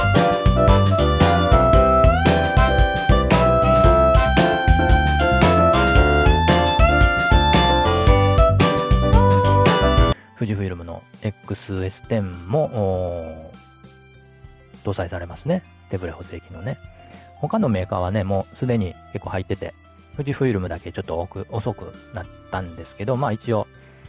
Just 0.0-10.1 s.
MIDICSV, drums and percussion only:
0, 0, Header, 1, 2, 480
1, 0, Start_track
1, 0, Tempo, 528634
1, 1572, Time_signature, 4, 2, 24, 8
1, 9194, End_track
2, 0, Start_track
2, 0, Title_t, "Drums"
2, 138, Note_on_c, 9, 42, 98
2, 147, Note_on_c, 9, 38, 123
2, 229, Note_off_c, 9, 42, 0
2, 238, Note_off_c, 9, 38, 0
2, 287, Note_on_c, 9, 38, 36
2, 378, Note_off_c, 9, 38, 0
2, 416, Note_on_c, 9, 36, 86
2, 420, Note_on_c, 9, 42, 71
2, 507, Note_off_c, 9, 36, 0
2, 511, Note_off_c, 9, 42, 0
2, 614, Note_on_c, 9, 36, 90
2, 625, Note_on_c, 9, 42, 87
2, 705, Note_off_c, 9, 36, 0
2, 716, Note_off_c, 9, 42, 0
2, 769, Note_on_c, 9, 38, 36
2, 859, Note_off_c, 9, 38, 0
2, 895, Note_on_c, 9, 42, 88
2, 986, Note_off_c, 9, 42, 0
2, 1093, Note_on_c, 9, 42, 102
2, 1097, Note_on_c, 9, 38, 124
2, 1184, Note_off_c, 9, 42, 0
2, 1188, Note_off_c, 9, 38, 0
2, 1376, Note_on_c, 9, 36, 93
2, 1379, Note_on_c, 9, 42, 85
2, 1467, Note_off_c, 9, 36, 0
2, 1470, Note_off_c, 9, 42, 0
2, 1573, Note_on_c, 9, 42, 95
2, 1574, Note_on_c, 9, 36, 111
2, 1664, Note_off_c, 9, 36, 0
2, 1664, Note_off_c, 9, 42, 0
2, 1852, Note_on_c, 9, 36, 96
2, 1852, Note_on_c, 9, 42, 69
2, 1942, Note_off_c, 9, 42, 0
2, 1943, Note_off_c, 9, 36, 0
2, 2049, Note_on_c, 9, 26, 91
2, 2049, Note_on_c, 9, 42, 103
2, 2058, Note_on_c, 9, 38, 126
2, 2140, Note_off_c, 9, 26, 0
2, 2140, Note_off_c, 9, 42, 0
2, 2149, Note_off_c, 9, 38, 0
2, 2201, Note_on_c, 9, 38, 36
2, 2292, Note_off_c, 9, 38, 0
2, 2332, Note_on_c, 9, 36, 93
2, 2333, Note_on_c, 9, 42, 72
2, 2422, Note_off_c, 9, 36, 0
2, 2424, Note_off_c, 9, 42, 0
2, 2528, Note_on_c, 9, 36, 87
2, 2534, Note_on_c, 9, 42, 79
2, 2619, Note_off_c, 9, 36, 0
2, 2625, Note_off_c, 9, 42, 0
2, 2680, Note_on_c, 9, 38, 38
2, 2770, Note_off_c, 9, 38, 0
2, 2808, Note_on_c, 9, 36, 94
2, 2812, Note_on_c, 9, 42, 86
2, 2899, Note_off_c, 9, 36, 0
2, 2903, Note_off_c, 9, 42, 0
2, 3001, Note_on_c, 9, 26, 99
2, 3007, Note_on_c, 9, 42, 94
2, 3011, Note_on_c, 9, 38, 126
2, 3092, Note_off_c, 9, 26, 0
2, 3098, Note_off_c, 9, 42, 0
2, 3102, Note_off_c, 9, 38, 0
2, 3288, Note_on_c, 9, 46, 59
2, 3379, Note_off_c, 9, 46, 0
2, 3395, Note_on_c, 9, 38, 39
2, 3486, Note_off_c, 9, 38, 0
2, 3486, Note_on_c, 9, 42, 99
2, 3489, Note_on_c, 9, 36, 111
2, 3577, Note_off_c, 9, 42, 0
2, 3580, Note_off_c, 9, 36, 0
2, 3763, Note_on_c, 9, 42, 78
2, 3768, Note_on_c, 9, 36, 91
2, 3854, Note_off_c, 9, 42, 0
2, 3858, Note_off_c, 9, 36, 0
2, 3967, Note_on_c, 9, 26, 107
2, 3968, Note_on_c, 9, 42, 106
2, 3977, Note_on_c, 9, 38, 122
2, 4057, Note_off_c, 9, 26, 0
2, 4059, Note_off_c, 9, 42, 0
2, 4067, Note_off_c, 9, 38, 0
2, 4247, Note_on_c, 9, 36, 92
2, 4247, Note_on_c, 9, 42, 78
2, 4337, Note_off_c, 9, 36, 0
2, 4338, Note_off_c, 9, 42, 0
2, 4444, Note_on_c, 9, 36, 99
2, 4447, Note_on_c, 9, 42, 92
2, 4534, Note_off_c, 9, 36, 0
2, 4538, Note_off_c, 9, 42, 0
2, 4589, Note_on_c, 9, 38, 39
2, 4680, Note_off_c, 9, 38, 0
2, 4719, Note_on_c, 9, 42, 83
2, 4809, Note_off_c, 9, 42, 0
2, 4917, Note_on_c, 9, 26, 102
2, 4922, Note_on_c, 9, 42, 107
2, 4925, Note_on_c, 9, 38, 122
2, 5008, Note_off_c, 9, 26, 0
2, 5013, Note_off_c, 9, 42, 0
2, 5016, Note_off_c, 9, 38, 0
2, 5206, Note_on_c, 9, 42, 81
2, 5297, Note_off_c, 9, 42, 0
2, 5319, Note_on_c, 9, 38, 36
2, 5408, Note_on_c, 9, 36, 113
2, 5408, Note_on_c, 9, 42, 104
2, 5410, Note_off_c, 9, 38, 0
2, 5498, Note_off_c, 9, 36, 0
2, 5498, Note_off_c, 9, 42, 0
2, 5686, Note_on_c, 9, 36, 92
2, 5686, Note_on_c, 9, 42, 68
2, 5776, Note_off_c, 9, 36, 0
2, 5777, Note_off_c, 9, 42, 0
2, 5883, Note_on_c, 9, 26, 103
2, 5888, Note_on_c, 9, 42, 100
2, 5897, Note_on_c, 9, 38, 127
2, 5974, Note_off_c, 9, 26, 0
2, 5979, Note_off_c, 9, 42, 0
2, 5988, Note_off_c, 9, 38, 0
2, 6035, Note_on_c, 9, 38, 37
2, 6126, Note_off_c, 9, 38, 0
2, 6167, Note_on_c, 9, 36, 97
2, 6169, Note_on_c, 9, 42, 74
2, 6258, Note_off_c, 9, 36, 0
2, 6260, Note_off_c, 9, 42, 0
2, 6365, Note_on_c, 9, 36, 93
2, 6371, Note_on_c, 9, 42, 89
2, 6456, Note_off_c, 9, 36, 0
2, 6462, Note_off_c, 9, 42, 0
2, 6517, Note_on_c, 9, 38, 39
2, 6608, Note_off_c, 9, 38, 0
2, 6643, Note_on_c, 9, 36, 98
2, 6645, Note_on_c, 9, 42, 76
2, 6734, Note_off_c, 9, 36, 0
2, 6735, Note_off_c, 9, 42, 0
2, 6840, Note_on_c, 9, 26, 99
2, 6845, Note_on_c, 9, 42, 97
2, 6849, Note_on_c, 9, 38, 114
2, 6930, Note_off_c, 9, 26, 0
2, 6936, Note_off_c, 9, 42, 0
2, 6939, Note_off_c, 9, 38, 0
2, 7130, Note_on_c, 9, 46, 58
2, 7220, Note_off_c, 9, 46, 0
2, 7327, Note_on_c, 9, 42, 101
2, 7329, Note_on_c, 9, 36, 113
2, 7417, Note_off_c, 9, 42, 0
2, 7419, Note_off_c, 9, 36, 0
2, 7608, Note_on_c, 9, 36, 90
2, 7608, Note_on_c, 9, 42, 67
2, 7699, Note_off_c, 9, 36, 0
2, 7699, Note_off_c, 9, 42, 0
2, 7807, Note_on_c, 9, 42, 102
2, 7812, Note_on_c, 9, 26, 101
2, 7815, Note_on_c, 9, 38, 116
2, 7898, Note_off_c, 9, 42, 0
2, 7903, Note_off_c, 9, 26, 0
2, 7906, Note_off_c, 9, 38, 0
2, 7958, Note_on_c, 9, 38, 35
2, 8049, Note_off_c, 9, 38, 0
2, 8090, Note_on_c, 9, 36, 92
2, 8091, Note_on_c, 9, 42, 77
2, 8180, Note_off_c, 9, 36, 0
2, 8182, Note_off_c, 9, 42, 0
2, 8289, Note_on_c, 9, 36, 94
2, 8297, Note_on_c, 9, 42, 81
2, 8380, Note_off_c, 9, 36, 0
2, 8388, Note_off_c, 9, 42, 0
2, 8439, Note_on_c, 9, 38, 40
2, 8530, Note_off_c, 9, 38, 0
2, 8577, Note_on_c, 9, 42, 86
2, 8668, Note_off_c, 9, 42, 0
2, 8769, Note_on_c, 9, 26, 105
2, 8770, Note_on_c, 9, 42, 101
2, 8774, Note_on_c, 9, 38, 118
2, 8860, Note_off_c, 9, 26, 0
2, 8861, Note_off_c, 9, 42, 0
2, 8865, Note_off_c, 9, 38, 0
2, 9058, Note_on_c, 9, 36, 92
2, 9059, Note_on_c, 9, 46, 55
2, 9149, Note_off_c, 9, 36, 0
2, 9150, Note_off_c, 9, 46, 0
2, 9194, End_track
0, 0, End_of_file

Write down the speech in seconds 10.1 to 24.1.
富士フイルムの XS10 も、搭載されますね。手ブレ補正機能ね。他のメーカーはね、もうすでに結構入ってて、富士フイルムだけちょっと遅くなったんですけど、まあ一応、